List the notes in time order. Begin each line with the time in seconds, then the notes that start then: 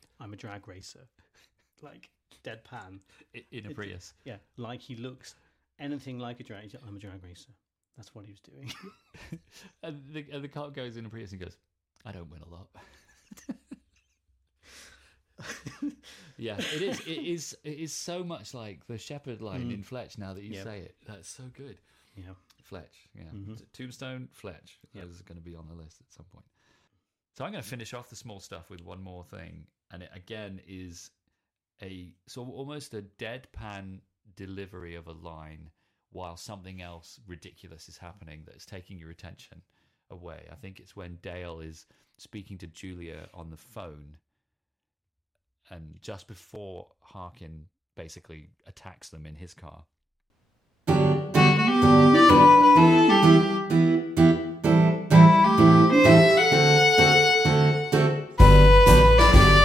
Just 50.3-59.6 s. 50.87 G2 D3 F#3 B3 D4 G4
51.34 G2 D3 F#3 G3 B3 D4 F#4 G4
51.57 A3 F#4
51.66 B3 G4
51.82 G2 D3 F#3 B3 D4 G4
52.13 E4 D5
52.28 G2 D3 F#3 B3 D4 G4 B4
52.60 D4 B4
52.75 E3 B3 E4 G4 A4
53.08 G3 G4
53.22 E3 B3 E4 G4
53.70 E3 B3 E4 G4
54.17 E3 B3 E4 G4
54.64 A2 E3 G3 C4 E4 A4
55.10 A2 E3 G3 C4 E4 A4
55.44 A3 G4
55.57 A2 E3 G3 C4 E4 A4
55.91 D4 C5
56.04 A2 E3 G3 C4 E4 G4 A4 E5
56.37 A4 F#5
56.51 D3 A3 C4 F#4 A4
56.98 D3 A3 C4 F#4 A4
57.45 D3 A3 C4 F#4 A4
57.92 D3 A3 C4 F#4 A4
58.38 G1 D3 F#3 B3 D4 G4 B4, kick, open hi-hat
58.86 A1 D3 F#3 B3 D4 G4, closed hi-hat
59.19 D5, snare, open hi-hat
59.33 G1 D3 F#3 B3 D4 G4 D5, kick, snare, open hi-hat